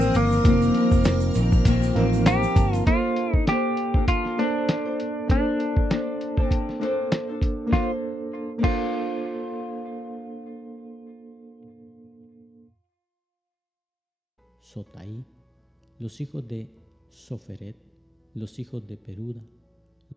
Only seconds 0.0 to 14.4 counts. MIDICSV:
0, 0, Header, 1, 7, 480
1, 0, Start_track
1, 0, Key_signature, -2, "major"
1, 0, Tempo, 606673
1, 356, Time_signature, 4, 2, 24, 8
1, 11375, End_track
2, 0, Start_track
2, 0, Title_t, "String machine"
2, 0, Program_c, 0, 50
2, 0, Note_on_c, 0, 70, 82
2, 0, Note_on_c, 0, 77, 79
2, 0, Note_on_c, 0, 84, 91
2, 0, Note_on_c, 0, 87, 94
2, 338, Note_off_c, 0, 87, 0
2, 355, Note_on_c, 0, 89, 94
2, 2236, Note_off_c, 0, 84, 0
2, 2238, Note_off_c, 0, 77, 0
2, 2239, Note_off_c, 0, 70, 0
2, 2250, Note_off_c, 0, 89, 0
2, 11375, End_track
3, 0, Start_track
3, 0, Title_t, "Clean electric guitar"
3, 0, Program_c, 1, 27
3, 0, Note_on_c, 1, 60, 91
3, 130, Note_on_c, 1, 58, 88
3, 132, Note_off_c, 1, 60, 0
3, 1766, Note_off_c, 1, 58, 0
3, 1798, Note_on_c, 1, 67, 99
3, 2178, Note_off_c, 1, 67, 0
3, 2178, Note_on_c, 1, 65, 99
3, 2269, Note_off_c, 1, 65, 0
3, 2272, Note_on_c, 1, 65, 90
3, 2652, Note_off_c, 1, 65, 0
3, 2652, Note_on_c, 1, 63, 90
3, 2756, Note_off_c, 1, 63, 0
3, 2759, Note_on_c, 1, 67, 84
3, 3228, Note_off_c, 1, 67, 0
3, 3231, Note_on_c, 1, 65, 89
3, 3474, Note_on_c, 1, 62, 82
3, 3477, Note_off_c, 1, 65, 0
3, 4194, Note_off_c, 1, 62, 0
3, 4203, Note_on_c, 1, 62, 68
3, 5121, Note_off_c, 1, 62, 0
3, 5121, Note_on_c, 1, 60, 68
3, 5606, Note_off_c, 1, 60, 0
3, 6113, Note_on_c, 1, 65, 71
3, 6255, Note_off_c, 1, 65, 0
3, 6835, Note_on_c, 1, 65, 67
3, 9191, Note_off_c, 1, 65, 0
3, 11375, End_track
4, 0, Start_track
4, 0, Title_t, "Reed electric piano"
4, 0, Program_c, 2, 4
4, 0, Control_c, 2, 64, 127
4, 0, Note_on_c, 2, 51, 69
4, 0, Note_on_c, 2, 53, 74
4, 0, Note_on_c, 2, 58, 65
4, 0, Note_on_c, 2, 60, 67
4, 0, Note_on_c, 2, 63, 67
4, 0, Note_on_c, 2, 70, 78
4, 107, Note_off_c, 2, 53, 0
4, 108, Note_off_c, 2, 58, 0
4, 110, Note_off_c, 2, 60, 0
4, 113, Note_off_c, 2, 51, 0
4, 116, Note_off_c, 2, 70, 0
4, 346, Note_on_c, 2, 53, 73
4, 349, Note_on_c, 2, 58, 68
4, 354, Note_on_c, 2, 60, 67
4, 358, Note_off_c, 2, 63, 0
4, 358, Note_on_c, 2, 63, 69
4, 364, Note_on_c, 2, 65, 83
4, 989, Note_off_c, 2, 53, 0
4, 990, Note_off_c, 2, 58, 0
4, 993, Note_off_c, 2, 60, 0
4, 995, Note_off_c, 2, 63, 0
4, 998, Note_off_c, 2, 65, 0
4, 1538, Note_on_c, 2, 53, 85
4, 1545, Note_on_c, 2, 58, 79
4, 1546, Note_on_c, 2, 77, 68
4, 1547, Note_on_c, 2, 60, 81
4, 1551, Note_on_c, 2, 63, 78
4, 1559, Note_on_c, 2, 70, 91
4, 1771, Note_off_c, 2, 77, 0
4, 1790, Note_on_c, 2, 82, 71
4, 2013, Note_off_c, 2, 82, 0
4, 2018, Note_off_c, 2, 53, 0
4, 2021, Note_off_c, 2, 58, 0
4, 2022, Note_off_c, 2, 60, 0
4, 2025, Note_off_c, 2, 63, 0
4, 2027, Note_on_c, 2, 81, 68
4, 2028, Note_off_c, 2, 70, 0
4, 2251, Note_off_c, 2, 81, 0
4, 2254, Note_on_c, 2, 58, 64
4, 2263, Note_on_c, 2, 62, 58
4, 2269, Note_on_c, 2, 69, 59
4, 2278, Note_on_c, 2, 72, 73
4, 2280, Control_c, 2, 64, 0
4, 2410, Control_c, 2, 64, 127
4, 2901, Note_off_c, 2, 58, 0
4, 2906, Note_off_c, 2, 62, 0
4, 2909, Note_off_c, 2, 69, 0
4, 2914, Note_off_c, 2, 72, 0
4, 3454, Note_on_c, 2, 58, 61
4, 3460, Note_on_c, 2, 62, 60
4, 3467, Note_on_c, 2, 69, 62
4, 3473, Note_on_c, 2, 72, 70
4, 3935, Note_off_c, 2, 58, 0
4, 3938, Note_off_c, 2, 62, 0
4, 3942, Note_off_c, 2, 69, 0
4, 3945, Note_off_c, 2, 72, 0
4, 4171, Note_on_c, 2, 58, 61
4, 4176, Note_on_c, 2, 62, 57
4, 4185, Note_on_c, 2, 69, 57
4, 4193, Note_on_c, 2, 72, 69
4, 4821, Note_off_c, 2, 58, 0
4, 4823, Note_off_c, 2, 62, 0
4, 4827, Note_off_c, 2, 69, 0
4, 4831, Note_off_c, 2, 72, 0
4, 5377, Note_on_c, 2, 58, 74
4, 5384, Note_on_c, 2, 62, 64
4, 5392, Note_on_c, 2, 69, 66
4, 5400, Note_on_c, 2, 72, 78
4, 5858, Note_off_c, 2, 58, 0
4, 5862, Note_off_c, 2, 62, 0
4, 5866, Note_off_c, 2, 69, 0
4, 5870, Note_off_c, 2, 72, 0
4, 6064, Note_on_c, 2, 58, 66
4, 6090, Note_on_c, 2, 62, 59
4, 6120, Note_on_c, 2, 69, 58
4, 6121, Control_c, 2, 64, 0
4, 6142, Note_on_c, 2, 72, 73
4, 6229, Note_off_c, 2, 58, 0
4, 6242, Control_c, 2, 64, 127
4, 6243, Note_off_c, 2, 62, 0
4, 6259, Note_off_c, 2, 69, 0
4, 6271, Note_off_c, 2, 72, 0
4, 6788, Note_on_c, 2, 58, 67
4, 6815, Note_on_c, 2, 62, 58
4, 6840, Note_on_c, 2, 69, 63
4, 6865, Note_on_c, 2, 72, 76
4, 9168, Note_off_c, 2, 58, 0
4, 9181, Note_off_c, 2, 62, 0
4, 9194, Note_off_c, 2, 69, 0
4, 9206, Note_off_c, 2, 72, 0
4, 10024, Control_c, 2, 64, 0
4, 11375, End_track
5, 0, Start_track
5, 0, Title_t, "Nylon-string guitar"
5, 0, Program_c, 3, 24
5, 5, Note_on_c, 3, 60, 54
5, 19, Note_on_c, 3, 58, 52
5, 33, Note_on_c, 3, 51, 43
5, 348, Note_off_c, 3, 51, 0
5, 350, Note_on_c, 3, 41, 80
5, 354, Note_off_c, 3, 58, 0
5, 354, Note_off_c, 3, 60, 0
5, 357, Note_on_c, 3, 51, 83
5, 364, Note_on_c, 3, 58, 86
5, 368, Note_on_c, 3, 60, 86
5, 576, Note_off_c, 3, 41, 0
5, 585, Note_on_c, 3, 41, 67
5, 587, Note_off_c, 3, 51, 0
5, 596, Note_off_c, 3, 58, 0
5, 597, Note_on_c, 3, 51, 63
5, 601, Note_off_c, 3, 60, 0
5, 606, Note_on_c, 3, 58, 70
5, 612, Note_on_c, 3, 60, 70
5, 1057, Note_off_c, 3, 41, 0
5, 1067, Note_on_c, 3, 41, 68
5, 1068, Note_off_c, 3, 51, 0
5, 1078, Note_on_c, 3, 51, 75
5, 1081, Note_off_c, 3, 58, 0
5, 1084, Note_on_c, 3, 58, 74
5, 1092, Note_off_c, 3, 60, 0
5, 1095, Note_on_c, 3, 60, 76
5, 1297, Note_off_c, 3, 41, 0
5, 1305, Note_off_c, 3, 51, 0
5, 1307, Note_on_c, 3, 41, 91
5, 1309, Note_off_c, 3, 58, 0
5, 1315, Note_on_c, 3, 51, 100
5, 1317, Note_off_c, 3, 60, 0
5, 1319, Note_on_c, 3, 58, 99
5, 1327, Note_on_c, 3, 60, 107
5, 1542, Note_off_c, 3, 41, 0
5, 1548, Note_off_c, 3, 51, 0
5, 1551, Note_on_c, 3, 41, 96
5, 1555, Note_off_c, 3, 58, 0
5, 1557, Note_on_c, 3, 51, 88
5, 1559, Note_off_c, 3, 60, 0
5, 1564, Note_on_c, 3, 58, 98
5, 1570, Note_on_c, 3, 60, 106
5, 1913, Note_off_c, 3, 60, 0
5, 1922, Note_on_c, 3, 60, 65
5, 1923, Note_off_c, 3, 41, 0
5, 1925, Note_off_c, 3, 51, 0
5, 1927, Note_off_c, 3, 58, 0
5, 1936, Note_on_c, 3, 58, 54
5, 1950, Note_on_c, 3, 51, 51
5, 2252, Note_off_c, 3, 58, 0
5, 2258, Note_off_c, 3, 51, 0
5, 2262, Note_on_c, 3, 58, 57
5, 2269, Note_on_c, 3, 62, 59
5, 2270, Note_off_c, 3, 60, 0
5, 2279, Note_on_c, 3, 69, 61
5, 2286, Note_on_c, 3, 72, 59
5, 2746, Note_off_c, 3, 58, 0
5, 2749, Note_on_c, 3, 58, 51
5, 2755, Note_off_c, 3, 62, 0
5, 2758, Note_on_c, 3, 62, 53
5, 2765, Note_off_c, 3, 69, 0
5, 2768, Note_on_c, 3, 69, 55
5, 2772, Note_off_c, 3, 72, 0
5, 2776, Note_on_c, 3, 72, 64
5, 3107, Note_off_c, 3, 72, 0
5, 3116, Note_off_c, 3, 69, 0
5, 3117, Note_on_c, 3, 72, 57
5, 3121, Note_off_c, 3, 58, 0
5, 3125, Note_off_c, 3, 62, 0
5, 3126, Note_on_c, 3, 69, 57
5, 3134, Note_on_c, 3, 62, 51
5, 3138, Note_on_c, 3, 58, 49
5, 3458, Note_off_c, 3, 58, 0
5, 3467, Note_off_c, 3, 72, 0
5, 3468, Note_on_c, 3, 58, 73
5, 3469, Note_off_c, 3, 62, 0
5, 3471, Note_off_c, 3, 69, 0
5, 3478, Note_on_c, 3, 62, 77
5, 3483, Note_on_c, 3, 69, 83
5, 3488, Note_on_c, 3, 72, 86
5, 3830, Note_off_c, 3, 72, 0
5, 3840, Note_off_c, 3, 58, 0
5, 3840, Note_on_c, 3, 72, 52
5, 3842, Note_off_c, 3, 69, 0
5, 3845, Note_off_c, 3, 62, 0
5, 3851, Note_on_c, 3, 69, 42
5, 3865, Note_on_c, 3, 62, 38
5, 4178, Note_off_c, 3, 62, 0
5, 4179, Note_on_c, 3, 58, 50
5, 4188, Note_off_c, 3, 72, 0
5, 4188, Note_on_c, 3, 62, 51
5, 4189, Note_off_c, 3, 69, 0
5, 4199, Note_on_c, 3, 69, 56
5, 4206, Note_on_c, 3, 72, 58
5, 4662, Note_off_c, 3, 58, 0
5, 4665, Note_on_c, 3, 58, 53
5, 4672, Note_off_c, 3, 62, 0
5, 4675, Note_on_c, 3, 62, 56
5, 4680, Note_off_c, 3, 69, 0
5, 4683, Note_on_c, 3, 69, 54
5, 4687, Note_off_c, 3, 72, 0
5, 4690, Note_on_c, 3, 72, 57
5, 5028, Note_off_c, 3, 72, 0
5, 5033, Note_off_c, 3, 69, 0
5, 5038, Note_off_c, 3, 62, 0
5, 5038, Note_on_c, 3, 72, 63
5, 5039, Note_off_c, 3, 58, 0
5, 5043, Note_on_c, 3, 69, 63
5, 5048, Note_on_c, 3, 62, 59
5, 5055, Note_on_c, 3, 58, 53
5, 5377, Note_off_c, 3, 58, 0
5, 5382, Note_off_c, 3, 62, 0
5, 5387, Note_on_c, 3, 58, 81
5, 5388, Note_off_c, 3, 69, 0
5, 5388, Note_off_c, 3, 72, 0
5, 5391, Note_on_c, 3, 62, 82
5, 5398, Note_on_c, 3, 69, 76
5, 5405, Note_on_c, 3, 72, 80
5, 5746, Note_off_c, 3, 72, 0
5, 5756, Note_on_c, 3, 72, 47
5, 5761, Note_off_c, 3, 58, 0
5, 5761, Note_off_c, 3, 69, 0
5, 5763, Note_off_c, 3, 62, 0
5, 5771, Note_on_c, 3, 69, 49
5, 5782, Note_on_c, 3, 62, 43
5, 6070, Note_on_c, 3, 58, 63
5, 6105, Note_off_c, 3, 62, 0
5, 6108, Note_off_c, 3, 72, 0
5, 6115, Note_off_c, 3, 69, 0
5, 6115, Note_on_c, 3, 62, 69
5, 6155, Note_on_c, 3, 69, 64
5, 6194, Note_on_c, 3, 72, 73
5, 6702, Note_off_c, 3, 58, 0
5, 6702, Note_off_c, 3, 62, 0
5, 6702, Note_off_c, 3, 69, 0
5, 6702, Note_off_c, 3, 72, 0
5, 6794, Note_on_c, 3, 58, 67
5, 6842, Note_on_c, 3, 62, 72
5, 6882, Note_on_c, 3, 69, 69
5, 6921, Note_on_c, 3, 72, 74
5, 9563, Note_off_c, 3, 58, 0
5, 9611, Note_off_c, 3, 62, 0
5, 9651, Note_off_c, 3, 69, 0
5, 9661, Note_off_c, 3, 72, 0
5, 11375, End_track
6, 0, Start_track
6, 0, Title_t, "Picked electric bass"
6, 0, Program_c, 4, 34
6, 119, Note_on_c, 4, 31, 89
6, 310, Note_off_c, 4, 31, 0
6, 356, Note_on_c, 4, 29, 108
6, 548, Note_off_c, 4, 29, 0
6, 726, Note_on_c, 4, 29, 96
6, 813, Note_off_c, 4, 29, 0
6, 834, Note_on_c, 4, 29, 98
6, 1025, Note_off_c, 4, 29, 0
6, 1075, Note_on_c, 4, 34, 93
6, 1266, Note_off_c, 4, 34, 0
6, 1308, Note_on_c, 4, 34, 97
6, 1501, Note_off_c, 4, 34, 0
6, 1549, Note_on_c, 4, 33, 83
6, 1933, Note_off_c, 4, 33, 0
6, 2025, Note_on_c, 4, 31, 88
6, 2219, Note_off_c, 4, 31, 0
6, 11375, End_track
7, 0, Start_track
7, 0, Title_t, "Drums"
7, 4, Note_on_c, 9, 82, 53
7, 83, Note_off_c, 9, 82, 0
7, 106, Note_on_c, 9, 82, 50
7, 119, Note_on_c, 9, 42, 75
7, 185, Note_off_c, 9, 82, 0
7, 198, Note_off_c, 9, 42, 0
7, 250, Note_on_c, 9, 82, 45
7, 329, Note_off_c, 9, 82, 0
7, 351, Note_on_c, 9, 82, 67
7, 355, Note_on_c, 9, 36, 117
7, 355, Note_on_c, 9, 42, 91
7, 430, Note_off_c, 9, 82, 0
7, 434, Note_off_c, 9, 36, 0
7, 434, Note_off_c, 9, 42, 0
7, 490, Note_on_c, 9, 82, 46
7, 570, Note_off_c, 9, 82, 0
7, 589, Note_on_c, 9, 42, 67
7, 668, Note_off_c, 9, 42, 0
7, 724, Note_on_c, 9, 36, 100
7, 725, Note_on_c, 9, 82, 45
7, 803, Note_off_c, 9, 36, 0
7, 804, Note_off_c, 9, 82, 0
7, 824, Note_on_c, 9, 82, 62
7, 832, Note_on_c, 9, 42, 91
7, 834, Note_on_c, 9, 38, 105
7, 903, Note_off_c, 9, 82, 0
7, 911, Note_off_c, 9, 42, 0
7, 913, Note_off_c, 9, 38, 0
7, 951, Note_on_c, 9, 82, 51
7, 1030, Note_off_c, 9, 82, 0
7, 1061, Note_on_c, 9, 82, 58
7, 1073, Note_on_c, 9, 42, 63
7, 1141, Note_off_c, 9, 82, 0
7, 1152, Note_off_c, 9, 42, 0
7, 1203, Note_on_c, 9, 82, 49
7, 1205, Note_on_c, 9, 36, 88
7, 1282, Note_off_c, 9, 82, 0
7, 1284, Note_off_c, 9, 36, 0
7, 1307, Note_on_c, 9, 42, 97
7, 1308, Note_on_c, 9, 36, 85
7, 1311, Note_on_c, 9, 82, 70
7, 1386, Note_off_c, 9, 42, 0
7, 1387, Note_off_c, 9, 36, 0
7, 1390, Note_off_c, 9, 82, 0
7, 1444, Note_on_c, 9, 82, 50
7, 1445, Note_on_c, 9, 38, 34
7, 1523, Note_off_c, 9, 82, 0
7, 1524, Note_off_c, 9, 38, 0
7, 1552, Note_on_c, 9, 42, 59
7, 1631, Note_off_c, 9, 42, 0
7, 1688, Note_on_c, 9, 82, 48
7, 1767, Note_off_c, 9, 82, 0
7, 1788, Note_on_c, 9, 42, 96
7, 1790, Note_on_c, 9, 38, 119
7, 1790, Note_on_c, 9, 82, 69
7, 1867, Note_off_c, 9, 42, 0
7, 1869, Note_off_c, 9, 38, 0
7, 1869, Note_off_c, 9, 82, 0
7, 1923, Note_on_c, 9, 82, 50
7, 2002, Note_off_c, 9, 82, 0
7, 2025, Note_on_c, 9, 36, 90
7, 2027, Note_on_c, 9, 82, 49
7, 2028, Note_on_c, 9, 42, 75
7, 2104, Note_off_c, 9, 36, 0
7, 2106, Note_off_c, 9, 82, 0
7, 2108, Note_off_c, 9, 42, 0
7, 2161, Note_on_c, 9, 42, 53
7, 2169, Note_on_c, 9, 82, 46
7, 2240, Note_off_c, 9, 42, 0
7, 2249, Note_off_c, 9, 82, 0
7, 2268, Note_on_c, 9, 36, 102
7, 2269, Note_on_c, 9, 42, 84
7, 2347, Note_off_c, 9, 36, 0
7, 2348, Note_off_c, 9, 42, 0
7, 2504, Note_on_c, 9, 42, 55
7, 2583, Note_off_c, 9, 42, 0
7, 2639, Note_on_c, 9, 36, 82
7, 2718, Note_off_c, 9, 36, 0
7, 2747, Note_on_c, 9, 42, 74
7, 2749, Note_on_c, 9, 38, 101
7, 2826, Note_off_c, 9, 42, 0
7, 2828, Note_off_c, 9, 38, 0
7, 2983, Note_on_c, 9, 42, 58
7, 3062, Note_off_c, 9, 42, 0
7, 3119, Note_on_c, 9, 36, 82
7, 3198, Note_off_c, 9, 36, 0
7, 3225, Note_on_c, 9, 36, 69
7, 3227, Note_on_c, 9, 42, 85
7, 3304, Note_off_c, 9, 36, 0
7, 3306, Note_off_c, 9, 42, 0
7, 3364, Note_on_c, 9, 38, 28
7, 3443, Note_off_c, 9, 38, 0
7, 3475, Note_on_c, 9, 42, 55
7, 3554, Note_off_c, 9, 42, 0
7, 3708, Note_on_c, 9, 42, 79
7, 3710, Note_on_c, 9, 38, 100
7, 3787, Note_off_c, 9, 42, 0
7, 3789, Note_off_c, 9, 38, 0
7, 3954, Note_on_c, 9, 42, 69
7, 4033, Note_off_c, 9, 42, 0
7, 4189, Note_on_c, 9, 36, 100
7, 4192, Note_on_c, 9, 42, 77
7, 4268, Note_off_c, 9, 36, 0
7, 4271, Note_off_c, 9, 42, 0
7, 4430, Note_on_c, 9, 42, 55
7, 4509, Note_off_c, 9, 42, 0
7, 4562, Note_on_c, 9, 36, 84
7, 4641, Note_off_c, 9, 36, 0
7, 4674, Note_on_c, 9, 42, 77
7, 4676, Note_on_c, 9, 38, 93
7, 4753, Note_off_c, 9, 42, 0
7, 4755, Note_off_c, 9, 38, 0
7, 4914, Note_on_c, 9, 42, 52
7, 4993, Note_off_c, 9, 42, 0
7, 5044, Note_on_c, 9, 36, 77
7, 5123, Note_off_c, 9, 36, 0
7, 5149, Note_on_c, 9, 36, 70
7, 5156, Note_on_c, 9, 42, 79
7, 5228, Note_off_c, 9, 36, 0
7, 5235, Note_off_c, 9, 42, 0
7, 5294, Note_on_c, 9, 38, 30
7, 5373, Note_off_c, 9, 38, 0
7, 5403, Note_on_c, 9, 42, 51
7, 5483, Note_off_c, 9, 42, 0
7, 5632, Note_on_c, 9, 42, 78
7, 5634, Note_on_c, 9, 38, 94
7, 5711, Note_off_c, 9, 42, 0
7, 5713, Note_off_c, 9, 38, 0
7, 5867, Note_on_c, 9, 36, 71
7, 5874, Note_on_c, 9, 42, 58
7, 5946, Note_off_c, 9, 36, 0
7, 5953, Note_off_c, 9, 42, 0
7, 6111, Note_on_c, 9, 36, 81
7, 6118, Note_on_c, 9, 38, 67
7, 6190, Note_off_c, 9, 36, 0
7, 6197, Note_off_c, 9, 38, 0
7, 6833, Note_on_c, 9, 36, 87
7, 6835, Note_on_c, 9, 49, 71
7, 6912, Note_off_c, 9, 36, 0
7, 6914, Note_off_c, 9, 49, 0
7, 11375, End_track
0, 0, End_of_file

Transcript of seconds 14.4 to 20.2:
Sotaí, los hijos de Soferet, los hijos de Peruda,